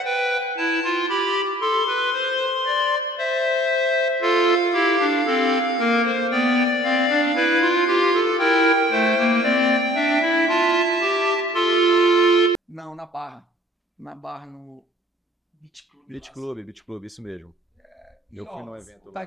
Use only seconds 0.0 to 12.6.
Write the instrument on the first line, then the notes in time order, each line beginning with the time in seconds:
pipe organ
0.05 B4 G5
0.57 E4 A5
0.84 F4
1.09 G4 B5
1.61 A4 C6
1.87 B4
2.13 C5
2.66 D5
3.18 C5 E5
4.22 F4 A4 F5
4.74 E4 G4
5.00 D4
5.26 C4 A4
5.79 A#3 A#4
6.05 C5
6.31 B3 D5 G5
6.83 C4 F5
7.09 D4
7.35 E4 B4
7.62 F4
7.88 F4 G4
8.14 A4
8.39 E4 A#4 G5
8.91 A3 C5
9.17 A#3
9.43 C4 D5
9.95 D4 E5
10.22 E4
10.49 F4 A5
11.01 G4
11.54 F4 A4 C6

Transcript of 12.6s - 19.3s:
Não, na Barra. Na Barra, no Beach Club. Beach lá. Club, Beach Club, isso mesmo. E, Eu fui ó, num evento tá- lá.